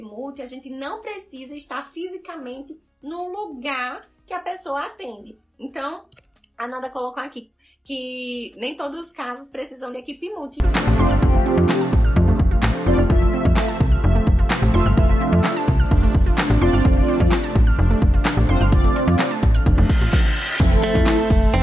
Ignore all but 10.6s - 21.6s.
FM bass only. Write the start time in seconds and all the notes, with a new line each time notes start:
10.87 A1
10.99 F1
11.11 G1
11.22 F1
11.58 F2
11.93 A1
12.16 F2
12.39 F1
12.63 A1
12.86 F1
12.98 F1
13.10 F1
13.45 F2
13.80 C2
14.04 F1
14.27 F1
14.62 A1
14.74 F1
14.86 G1
14.97 F1
15.33 F2
15.68 C2
15.91 F1
16.15 F1
16.50 A1
16.62 F1
16.73 G1
16.85 F1
17.20 F2
17.55 A1
17.79 F1
18.02 F1
18.37 A1
18.49 F1
18.61 G1
18.72 F1
19.08 F2
19.43 A1
19.66 F1
19.78 F1
20.01 A1
20.60 F1
20.95 F2
21.30 F1
21.54 F1